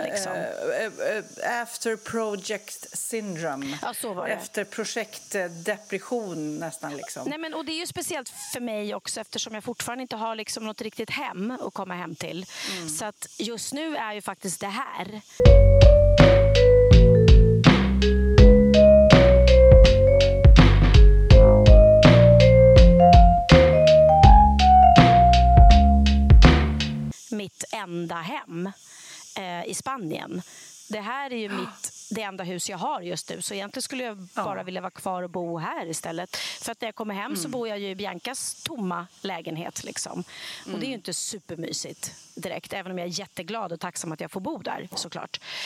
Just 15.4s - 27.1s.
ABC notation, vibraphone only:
X:1
M:4/4
L:1/16
Q:"Swing 16ths" 1/4=82
K:F#m
V:1 name="Vibraphone"
c2 d2 c2 B3 A2 z3 G2 | B2 ^d2 c2 =c3 ^c2 z3 G2 | =c2 ^d2 =d2 c3 ^e2 z c ^d2 =g | g2 f ^e6 z6 z |]